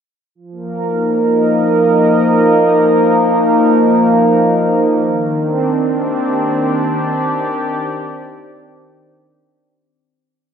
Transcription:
analog synth pad
0.35 F3
0.52 A#3
0.58 A#4
0.85 D#4
1.19 D#5
5.04 D#3
5.33 C4 D4
5.93 D5
6.00 G4

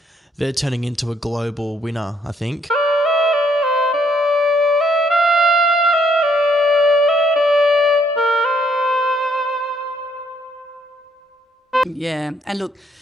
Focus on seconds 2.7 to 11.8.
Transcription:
cor anglais
2.75 D5
3.05 E5
3.33 D5
3.63 C5
3.94 D5
4.81 E5
5.10 F5
5.93 E5
6.23 D5
7.08 E5
7.36 D5
8.17 A#4
8.45 C5
11.74 C5

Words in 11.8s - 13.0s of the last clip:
Yeah. And look,